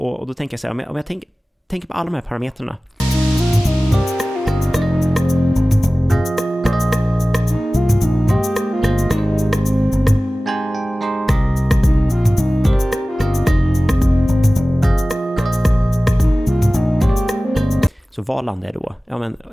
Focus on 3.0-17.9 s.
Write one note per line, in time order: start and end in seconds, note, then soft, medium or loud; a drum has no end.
3.00 3.38 C2 loud
3.00 3.36 C4 medium
3.00 3.36 G4 medium
3.00 3.37 A#4 medium
3.00 3.37 D#5 loud
3.00 downlifter medium
3.11 3.41 D#4 loud
3.11 shaker medium
3.37 3.60 A#1 medium
3.37 3.68 F4 loud
3.37 shaker medium
3.53 mid tom medium
3.53 shaker medium
3.65 4.00 C2 medium
3.65 3.95 D#4 loud
3.65 shaker medium
3.91 4.33 C4 medium
3.91 4.34 G4 medium
3.91 4.37 G4 loud
3.91 4.34 A#4 medium
3.91 4.34 D5 medium
3.91 mid tom medium
3.91 shaker medium
4.07 shaker medium
4.20 cross-stick medium
4.20 shaker medium
4.35 4.77 F4 loud
4.46 4.69 G1 medium
4.46 4.67 C4 medium
4.46 4.68 G4 medium
4.46 4.68 A#4 medium
4.46 4.68 D#5 medium
4.46 cross-stick medium
4.46 shaker medium
4.62 shaker medium
4.73 5.52 F1 loud
4.73 5.54 F3 medium
4.73 4.90 D#4 loud
4.73 5.54 F4 medium
4.73 5.55 G#4 medium
4.73 4.82 D5 medium
4.73 cross-stick medium
4.73 shaker medium
4.82 5.58 D#5 medium
4.90 5.15 D#4 medium
5.02 shaker medium
5.16 6.62 C4 medium
5.16 cross-stick loud
5.16 shaker medium
5.29 shaker medium
5.56 5.78 G#1 medium
5.56 shaker medium
5.71 mid tom loud
5.71 shaker medium
5.83 6.18 F1 loud
5.83 shaker medium
6.09 6.51 F3 medium
6.09 6.52 F4 medium
6.09 6.52 G#4 medium
6.09 6.53 D#5 loud
6.09 mid tom medium
6.09 shaker soft
6.26 shaker medium
6.38 cross-stick medium
6.38 shaker medium
6.64 7.54 A#1 loud
6.64 7.52 A#3 loud
6.64 7.53 G#4 medium
6.64 7.53 C5 medium
6.64 6.73 D5 medium
6.64 cross-stick medium
6.64 shaker medium
6.73 7.57 D#5 loud
6.80 shaker medium
6.93 cross-stick loud
6.93 shaker medium
7.20 shaker medium
7.34 cross-stick loud
7.34 shaker medium
7.48 7.77 D#4 loud
7.48 shaker medium
7.74 7.97 C2 medium
7.74 8.05 F4 loud
7.74 shaker medium
7.89 mid tom medium
7.89 shaker medium
8.01 8.36 A#1 loud
8.01 8.32 D#4 loud
8.01 shaker medium
8.28 8.70 G#3 medium
8.28 8.69 A#3 medium
8.28 8.72 G4 loud
8.28 8.70 C5 medium
8.28 8.71 D#5 medium
8.28 mid tom medium
8.28 shaker medium
8.44 shaker medium
8.56 cross-stick medium
8.56 shaker medium
8.73 9.13 F4 loud
8.82 9.06 G1 medium
8.82 9.03 A#3 medium
8.82 9.04 G#4 medium
8.82 9.04 C5 medium
8.82 9.05 D#5 medium
8.82 cross-stick medium
8.82 shaker medium
8.98 shaker medium
9.09 9.88 G#1 loud
9.09 9.90 G#3 medium
9.09 9.91 D#4 medium
9.09 9.26 D#4 loud
9.09 9.91 G4 medium
9.09 9.18 B4 medium
9.09 cross-stick medium
9.09 shaker medium
9.18 9.95 C5 medium
9.27 9.52 D#4 medium
9.38 shaker medium
9.53 10.98 C4 medium
9.53 cross-stick loud
9.53 shaker medium
9.66 shaker medium
9.92 10.15 G1 medium
9.92 shaker medium
10.07 cross-stick medium
10.07 mid tom medium
10.07 shaker medium
10.46 10.88 G#3 medium
10.46 10.88 D#4 medium
10.46 10.89 G4 medium
10.46 10.89 C5 loud
10.46 10.73 G#5 medium
10.75 11.00 G5 medium
11.01 11.22 G#3 medium
11.01 11.22 D#4 medium
11.01 11.23 G4 medium
11.01 11.23 C5 medium
11.01 11.27 D#5 medium
11.28 12.11 C2 loud
11.28 12.09 C4 medium
11.28 12.09 G4 medium
11.28 12.09 A#4 medium
11.28 12.10 D#5 medium
11.28 kick loud
11.28 cross-stick loud
11.28 shaker medium
11.57 shaker medium
11.71 kick medium
11.71 cross-stick loud
11.71 shaker medium
11.83 12.09 D#4 loud
11.83 kick loud
11.83 shaker medium
12.10 12.33 A#1 medium
12.10 12.40 F4 loud
12.10 shaker medium
12.25 mid tom loud
12.25 shaker medium
12.37 12.72 C2 loud
12.37 12.65 D#4 loud
12.37 shaker medium
12.64 13.06 C4 medium
12.64 13.06 G4 medium
12.64 13.05 G4 loud
12.64 13.07 A#4 medium
12.64 12.73 C5 medium
12.64 kick medium
12.64 mid tom medium
12.64 shaker medium
12.73 13.10 D5 medium
12.80 shaker medium
12.92 cross-stick medium
12.92 shaker medium
13.08 13.49 F4 loud
13.19 13.42 G1 medium
13.19 13.40 C4 medium
13.19 13.40 G4 medium
13.19 13.41 A#4 medium
13.19 13.41 D#5 medium
13.19 cross-stick medium
13.19 shaker medium
13.35 shaker medium
13.46 14.25 F1 loud
13.46 14.27 F3 medium
13.46 13.62 D#4 loud
13.46 14.27 F4 medium
13.46 14.27 G#4 medium
13.46 14.28 D#5 medium
13.46 kick loud
13.46 cross-stick medium
13.46 shaker medium
13.63 13.92 D#4 medium
13.75 shaker medium
13.89 15.38 C4 medium
13.89 kick medium
13.89 cross-stick loud
13.89 shaker medium
14.02 kick medium
14.02 shaker medium
14.28 14.51 G#1 medium
14.28 shaker medium
14.44 mid tom loud
14.44 shaker medium
14.56 14.91 F1 loud
14.56 shaker medium
14.82 15.24 F3 medium
14.82 15.24 F4 medium
14.82 15.25 G#4 medium
14.82 15.25 D#5 loud
14.82 kick medium
14.82 mid tom medium
14.82 shaker medium
14.98 shaker medium
15.10 cross-stick medium
15.10 shaker medium
15.36 16.27 A#1 loud
15.36 16.25 A#3 medium
15.36 16.25 G#4 medium
15.36 16.26 C5 medium
15.36 15.46 D5 medium
15.36 cross-stick medium
15.36 shaker medium
15.46 16.30 D#5 loud
15.53 shaker medium
15.65 kick loud
15.65 cross-stick medium
15.65 shaker medium
15.93 shaker medium
16.07 kick medium
16.07 cross-stick loud
16.07 shaker medium
16.20 16.46 D#4 loud
16.20 kick medium
16.20 shaker medium
16.47 16.69 C2 medium
16.47 16.77 F4 loud
16.47 shaker medium
16.62 mid tom medium
16.62 shaker medium
16.74 17.09 A#1 loud
16.74 17.02 D#4 loud
16.74 shaker medium
17.00 17.43 G#3 medium
17.00 17.42 A#3 medium
17.00 17.41 G4 loud
17.00 17.43 C5 medium
17.00 17.09 C#5 medium
17.00 kick medium
17.00 mid tom medium
17.00 shaker soft
17.09 17.47 D5 medium
17.17 shaker medium
17.29 cross-stick medium
17.29 shaker medium
17.45 17.86 C4 loud
17.55 17.78 G1 medium
17.55 17.76 A#3 medium
17.55 17.77 G#4 medium
17.55 17.77 C5 medium
17.55 17.77 D#5 medium
17.55 cross-stick medium
17.55 shaker soft
17.71 shaker medium
17.82 17.87 G#1 loud
17.82 17.87 G#3 medium
17.82 17.87 D#4 medium
17.82 17.87 G4 medium
17.82 kick loud
17.82 cross-stick loud
17.82 shaker medium